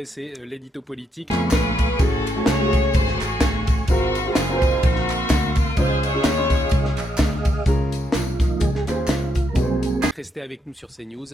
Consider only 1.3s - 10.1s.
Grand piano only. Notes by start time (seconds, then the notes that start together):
Already playing: C#3 A3 B3 C#4 F4
1.98 A2 A3 C#4 F#4 G#4
2.36 A3 C#4 F#4 A4
2.59 A3 C#4 F#4 G#4
2.66 G#4
3.90 G#2 C4 F4 F#4 A#4
4.26 C4 F4 F#4 G#4
4.50 C4 F4 F#4 A#4
4.57 C5
5.78 C#3 C#4 D#4 F4 C5
6.13 C#4 D#4 F4 G#4
6.37 C#4 D#4 F4 C6
7.66 C#3 C#4 F4 G#4 A#4
8.87 C#4 F4 G#4 C5
9.55 C3 D#4 F#4 G#4 B4
9.62 C5